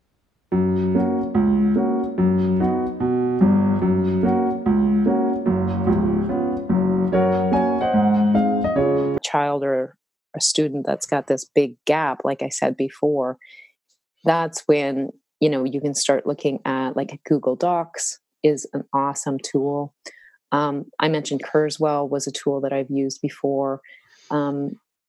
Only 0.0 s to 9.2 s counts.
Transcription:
upright piano
0.52 F#2
0.95 A#3 C#4 F#4
1.34 C#2
1.76 A#3 C#4 F#4
2.18 F#2
2.60 B3 D#4 F#4
3.00 B2
3.41 G1 G2
3.82 F#2
4.23 A#3 C#4 F#4
4.66 C#2
5.06 A#3 C#4 F#4
5.46 F#1 F#2
5.87 C#1 C#2
6.29 B3 C#4 F4
6.69 F#1 F#2
7.12 F#2 F#4 A#4 C#5
7.51 A#3 C#4 F#4 C#5 G#5
7.81 C5 D#5 F#5
7.94 G#2
8.34 G#3 C4 D#4 F5
8.64 D#5
8.76 C#3 F4 G#4 C#5

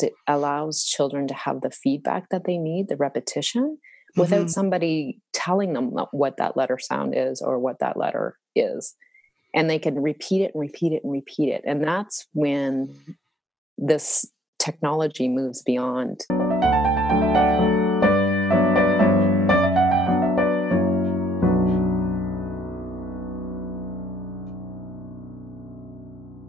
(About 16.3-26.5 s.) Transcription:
grand piano
Already playing: F#3 B3 D4
16.40 D5
16.50 E5
16.62 D2 F#5
16.73 A5
16.85 G5
16.97 A5
17.10 F#3 A3 D4 G5
17.22 E5
17.35 D5 F#5
17.58 F#3 A3 D4
18.02 G2 B4 D5
18.50 F#3 B3 D4 C#5 E5
18.76 B4 D5
18.99 G2 F3 B3 D4 C#5 E5
19.49 F#2 D5
19.63 E5
19.76 F#5
19.91 G5
20.07 F#3 B3 D4 F#5
20.22 E5
20.38 B4 D5
20.70 F#2 F#3 A#3 E4 A#4 C#5
21.42 B1 F#2 F#3 B3 D4 F#4 B4

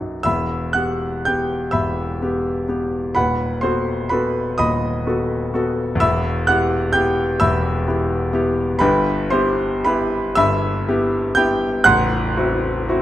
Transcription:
grand piano
Already playing: B1 D#4 F#5
0.00 F#2
0.23 E1 E2 E5 B5 E6
0.73 B3 G4 F#5 F#6
1.25 B3 G4 G5 G6
1.71 E1 E2 E5 B5 E6
2.22 B3 G4
2.69 B3 G4
3.15 D#1 D#2 B4 F#5 B5
3.61 B3 F#4 A4 C5 C6
4.09 B3 F#4 A4 B4 B5
4.58 D#1 D#2 D#5 B5 D#6
5.07 B3 F#4 A4
5.54 B3 F#4 A4
5.95 E2
6.00 E1 E5 B5 E6
6.47 B3 E4 G4 F#5 F#6
6.93 B3 E4 G4 G5 G6
7.40 E1 E2 E5 B5 E6
7.88 B3 E4 G4
8.33 B3 E4 G4
8.79 G1 G2 B4 G5 B5
9.30 B3 E4 G4 C5 C6
9.85 B3 E4 G4 B4 B5
10.35 G1 G2 E5 B5 E6
10.88 B3 E4 G4
11.35 B3 E4 G4 G5 G6
11.84 A0 A1 F#5 C6 F#6
12.37 C4 E4 F#4
12.89 C4 E4 F#4

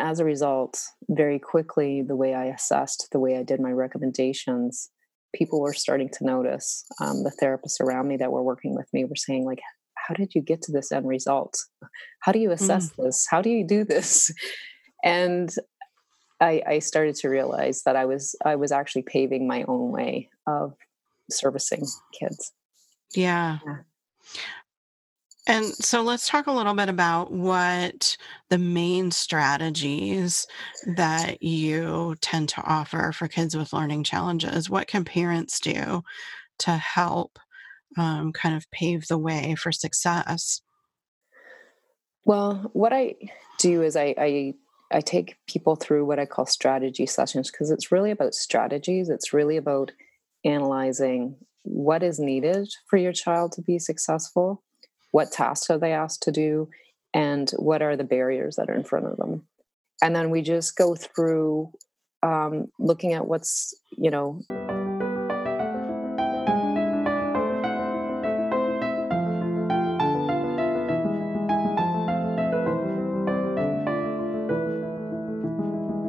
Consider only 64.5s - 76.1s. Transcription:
grand piano
Already playing: G3 B3 G4 B4 E5
64.56 B3
64.69 G3 D5
64.86 G4
65.00 B3 B4
65.15 G4
65.30 B3 D5
65.45 G4 E5
65.59 A3 F#5
65.74 C4
65.89 E4
66.04 C4
66.18 E4 G5
66.33 C4
66.47 G#3 G#5
66.63 D4
66.76 E4 E5
66.93 D4
67.06 E4 D5
67.21 D4
67.35 A3 C5
67.50 C4
67.64 E4 F#5
67.79 C4
67.94 E4
68.09 C4
68.23 A3 E5
68.38 E4
68.52 C4 C5
68.68 E4
68.82 C4 E5
68.98 E4
69.11 F3 F5
69.26 A3
69.41 F4
69.57 A3
69.70 F4 G5
69.86 A3
70.00 D3 A5
70.15 B3
70.29 F4 F5
70.44 B3
70.58 F4 E5
70.75 B3
70.89 E3 E5
71.04 G#3
71.20 E4
71.35 G#3
71.49 E4 G#5
71.65 G#3
71.77 F3 A5
71.94 A3
72.08 C4 F5
72.24 A3
72.38 C4 E5
72.52 A3 B4
72.66 E3 C5
72.82 G3
72.98 C4
73.13 G3
73.27 C4 D5
73.43 G3
73.57 D3 E5
73.72 A3
73.87 F4 D5
74.04 A3
74.18 F4
74.34 A3
74.49 E3 B4
74.66 A3
74.82 E4
74.97 A3
75.12 E4
75.28 A3
75.44 E3
75.59 G#3
75.74 E4
75.89 G#3
76.04 E4

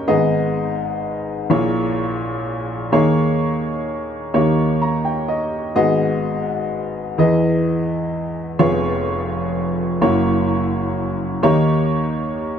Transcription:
upright piano
Already playing: D#2 D#3 C#4 G4 A#4 C#5 D#5 G5
0.08 G#1 G#2 B3 D#4 G#4 D#5
1.50 A#1 A#2 A#3 E4 G#4 C#5
2.92 D#2 D#3 A#3 D#4 G#4 C#5
4.34 D#2 D#3 A#3 D#4 G4 C#5
4.82 A#5
5.05 G5
5.28 D#5
5.75 G#1 G#2 B3 F#4 G#4 D#5
7.18 E2 E3 B3 E4 G#4 D#5
8.59 F1 F2 B3 F4 G#4 C#5
10.01 F#1 F#2 A#3 E4 F#4 C#5
11.42 D#2 D#3 A#3 D#4 G4 C#5

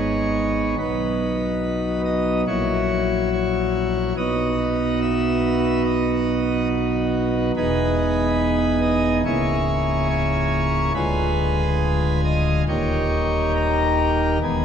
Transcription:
pipe organ
Already playing: G#1 G#2 G#3 B3 D#4 C#5
0.79 B1 B2 F#3 B3 D#4 B4
2.05 D#5
2.47 A#1 A#2 F#3 E4 F#4 C#5
3.33 C#5
4.17 B1 B2 B3 D#4 F#4 D#5
5.01 E5
5.85 D#5
7.56 E1 E2 B3 D#4 G#4 B4
8.82 D#5
9.25 C#1 C#2 A#3 E4 G#4 C#5
10.09 C#5
10.94 D1 D2 G#3 F4 G#4 B4
12.25 D#5
12.68 D#1 D#2 A#3 D#4 G4 C#5
13.55 A#4
14.42 E1 E2 G#3 B3 G#4

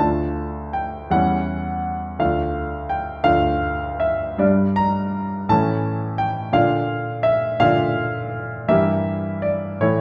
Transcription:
grand piano
0.00 D2 A3 D4 F4 A5
0.73 G5
1.10 E2 G3 C#4 E4 F#5
2.19 D2 A3 D4 F4 F5
2.89 G5
3.24 D2 A3 D4 F4 F5
4.00 E5
4.38 G2 G3 D4 D5
4.76 A#5
5.49 A2 E3 A3 C#4 A5
6.18 G5
6.53 A#2 D3 D4 F4 F5
7.23 E5
7.60 A#2 D3 D4 F4 F5
8.68 G2 E3 A#3 G4 E5
9.42 D5
9.81 A2 E3 A3 E4 C#5

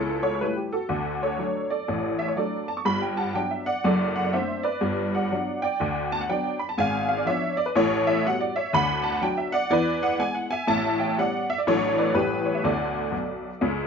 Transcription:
honky-tonk piano
Already playing: C#2 C#3 E4 A4
0.23 A4 C#5
0.41 G3 A3 E4 B4
0.56 G4
0.73 F#4 A4
0.89 D2 D3
1.23 A4 C#5
1.38 F#3 A3 D4
1.70 A4 D5
1.88 A1 A2
2.19 E5
2.28 C#5
2.36 F#3 A3 D4 A4 D5
2.68 A5
2.77 C#6
2.85 G1 G2 B5
3.02 G5
3.17 F#5 A5
3.34 F#3 B3 D4 G5
3.51 E5
3.66 D5 F#5
3.84 F#1 F#2 A4 D5
4.16 F#5
4.25 D5
4.32 A3 C4 D4 C5 E5
4.63 B4 D5
4.81 G1 G2
5.15 D5 F#5
5.31 F#3 B3 D4
5.62 D5 G5
5.80 D2 D3
6.12 A5
6.21 F#5
6.29 F#3 B3 D4 D5 G5
6.59 B5
6.69 A5
6.78 G#1 G#2 F5 G#5
7.09 F5
7.17 D5
7.26 F3 B3 D4 C#5 E5
7.57 D5
7.66 B4
7.76 A1 A2 A4 C#5
8.07 C#5 E5
8.26 G3 B3 F#4 F#5
8.41 D5
8.56 C#5 E5
8.73 D2 D3 F#5 B5
9.03 A5
9.12 F#5
9.21 F#3 D4 F#4 G5
9.37 E5
9.52 D5 F#5
9.70 E2 E3 B4 D5
10.03 D5 F#5
10.19 G#3 B3 E4 G#5
10.35 F#5
10.51 E5 G#5
10.67 A1 A2 E5 A5
11.00 E5 G5
11.18 G3 B3 C#4 D5 F#5
11.50 E5
11.58 D5
11.67 A1 A2 F#3 A3 D4 A4 C#5
11.98 B4 D5
12.14 A1 A2 G3 A3 E4 G4 B4
12.45 C#5
12.55 E5
12.64 D2 D3 A4 D5
13.12 B1 B2
13.61 C#2 C#3

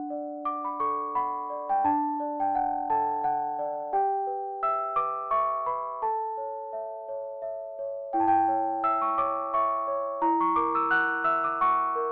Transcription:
celesta
Already playing: D4 F#5
0.10 D5
0.45 F#5 D6
0.65 B5
0.80 A4 C#6
1.15 F#5 B5
1.50 D5
1.69 G5
1.84 D4 A5
2.20 D5
2.40 G5
2.55 F#5
2.90 A4 A5
3.24 F#5
3.59 D5
3.93 G4 G5
4.27 B4
4.63 E5 E6
4.96 B4 D6
5.31 E5 C#6
5.66 B4 B5
6.02 A4 A5
6.37 C#5
6.73 E5
7.08 C#5
7.42 E5
7.79 C#5
8.13 E4 G5
8.20 A5
8.28 G5
8.48 C#5
8.83 E5 E6
9.02 C#6
9.18 C#5 D6
9.54 E5 C#6
9.88 C#5
10.22 E4 A#5
10.41 C#6
10.56 A#4 D6
10.75 E6
10.91 F#5 F#6
11.24 E5 E6
11.44 D6
11.61 F#5 C#6
11.96 A#4

